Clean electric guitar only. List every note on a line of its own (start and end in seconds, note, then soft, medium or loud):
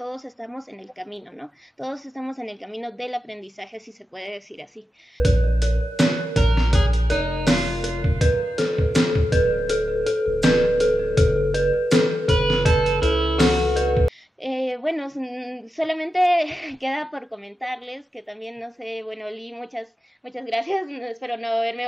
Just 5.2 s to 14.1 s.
6.37 6.75 A#4 loud
6.75 6.85 G#4 loud
7.12 7.45 D#4 medium
7.49 8.01 F4 medium
12.29 12.63 B4 loud
12.66 13.00 A4 loud
13.02 13.40 E4 medium
13.38 13.92 F#4 medium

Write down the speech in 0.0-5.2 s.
Todos estamos en el camino, ¿no? Todos estamos en el camino del aprendizaje, si se puede decir así.